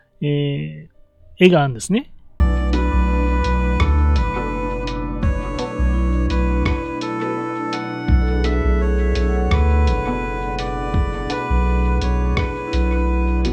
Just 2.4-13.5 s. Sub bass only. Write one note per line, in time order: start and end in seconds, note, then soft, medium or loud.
2.40 2.89 B1 loud
2.93 3.41 B1 loud
3.45 3.77 B1 medium
3.80 4.17 D2 loud
4.16 5.56 F#1 loud
5.78 6.27 B1 loud
6.30 6.62 B1 medium
8.08 8.60 B1 loud
8.64 9.13 B1 loud
9.16 9.48 B1 medium
9.51 9.88 D2 loud
9.87 11.27 F#1 loud
11.50 11.98 B1 loud
12.02 12.34 B1 medium
12.73 13.46 B1 medium
13.45 13.53 F#1 medium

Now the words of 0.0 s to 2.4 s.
えー、絵があるんですね。